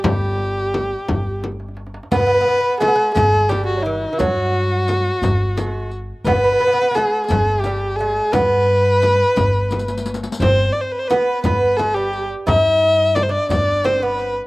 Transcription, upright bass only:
\new Staff \with { instrumentName = "Upright bass" } { \clef bass \time 6/8 \tempo 4. = 58 g,,4. g,,4. | g,,8 r4 g,,4. | g,4. g,,4. | g,,8 r4 g,,4. |
g,4. g,,4. | g,,8 r4 g,,4. | g,4. g,,4. | }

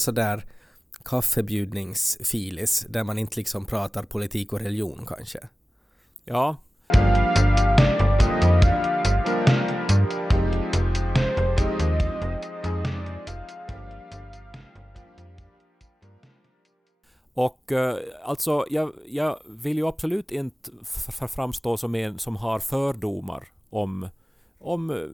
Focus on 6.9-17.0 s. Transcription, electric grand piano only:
\new Staff \with { instrumentName = "Electric grand piano" } { \time 4/4 \key g \phrygian \tempo 4 = 71 <f g bes d' g'>4. <d f g bes g'>4~ <d f g bes g'>16 <f g bes d' bes'>4~ <f g bes d' bes'>16 | <f aes c' ees' g'>4. <f aes c' ees' g'>4~ <f aes c' ees' g'>16 <f aes c' ees' aes'>4~ <f aes c' ees' aes'>16 | <f g bes d' g'>4. <f g bes d' g'>4~ <f g bes d' g'>16 <f g bes d' bes'>4~ <f g bes d' bes'>16 | }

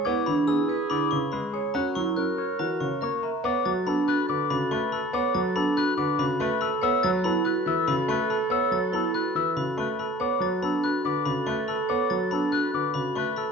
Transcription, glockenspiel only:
\new Staff \with { instrumentName = "Glockenspiel" } { \time 4/4 \key e \mixolydian \tempo 4 = 142 gis'''8 b''8 e'''8 r8 b''8 cis'''8 b''8 r8 | ais''8 cis'''8 fis'''8 r8 ais''8 cis'''8 ais''8 r8 | \key b \minor r8 a'''8 b''8 fis'''8 r8 b''8 cis'''8 b''8 | r8 a'''8 b''8 fis'''8 r8 b''8 cis'''8 b''8 |
r8 a'''8 b''8 fis'''8 r8 b''8 cis'''8 b''8 | r8 a'''8 b''8 fis'''8 r8 b''8 cis'''8 b''8 | r8 a'''8 b''8 fis'''8 r8 b''8 cis'''8 b''8 | r8 a'''8 b''8 fis'''8 r8 b''8 cis'''8 b''8 | }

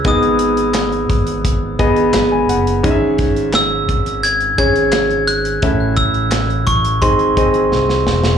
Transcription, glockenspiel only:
\new Staff \with { instrumentName = "Glockenspiel" } { \time 4/4 \key cis \minor \tempo 4 = 86 dis'''2. r4 | r4 e'''4 gis'''8 gis'''4 fis'''8~ | fis'''8 e'''4 cis'''8 bis''4. r8 | }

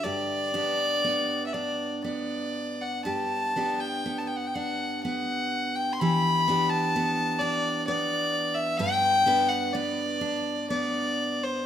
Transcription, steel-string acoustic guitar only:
\new Staff \with { instrumentName = "Steel-string acoustic guitar" } { \time 3/4 \key g \lydian \tempo 4 = 61 <g, g'>8 <b d' g'>8 b8 d'8 b4 | <g, g'>8 <b d' g'>8 b8 d'8 b4 | <e g'>8 <b d' g'>8 b8 d'8 b4 | <g, b'>8 <b d' b'>8 b8 d'8 b4 | }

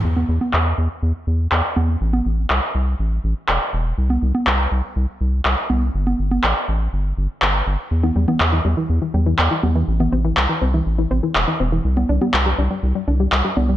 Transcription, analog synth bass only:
\new Staff \with { instrumentName = "Analog synth bass" } { \clef bass \time 4/4 \key a \dorian \tempo 4 = 122 e,8 e,8 e,8 e,8 e,8 e,8 e,8 e,8 | a,,8 a,,8 c,8 c,8 a,,8 a,,8 e,,8 e,,8 | c,8 c,8 c,8 c,8 c,8 c,8 c,8 c,8 | g,,8 g,,8 a,,8 a,,8 g,,8 g,,8 g,,8 g,,8 |
e,8 e,8 e,8 e,8 e,8 e,8 e,8 e,8 | a,,8 a,,8 c,8 c,8 a,,8 a,,8 e,,8 e,,8 | c,8 c,8 c,8 c,8 c,8 c,8 c,8 c,8 | }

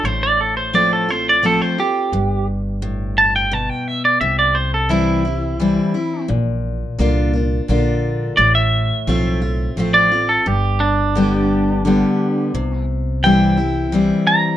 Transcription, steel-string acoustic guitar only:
\new Staff \with { instrumentName = "Steel-string acoustic guitar" } { \time 3/4 \key c \major \tempo 4 = 86 << { r4 <f a c' f'>8 <c' f'>8 <f a c' f'>8 <c' f'>8 | r2. | r4 <e g c' e'>8 <c' e'>8 <e g c' e'>8 <c' e'>8 | r4 <d bes d' f'>8 <d' f'>8 <d bes d' f'>4 |
r4 <f a c' f'>8 <c' f'>8 <f a c' f'>8 <c' f'>8 | r4 <d g b g'>4 <d g b g'>4 | r4 <e g c' e'>8 <c' e'>8 <e g c' e'>4 | } \\ { a,2 r4 | g,4 a,4 b,4 | c2 r4 | bes,2 r4 |
a,2 r4 | g,2 r4 | c2 r4 | } >> }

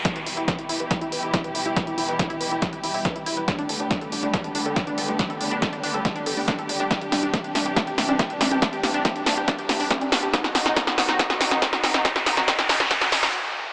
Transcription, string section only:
\new Staff \with { instrumentName = "String section" } { \clef bass \time 4/4 \key e \minor \tempo 4 = 140 << { g'1~ | g'1 | g'1~ | g'1~ |
g'1~ | g'1 | fis'1~ | fis'2. r4 | } \\ { <b, e g e'>1~ | <b, e g e'>1 | <d a b>1~ | <d a b>1 |
<c e d'>1~ | <c e d'>1 | <b, dis fis dis'>1~ | <b, dis fis dis'>2. r4 | } >> }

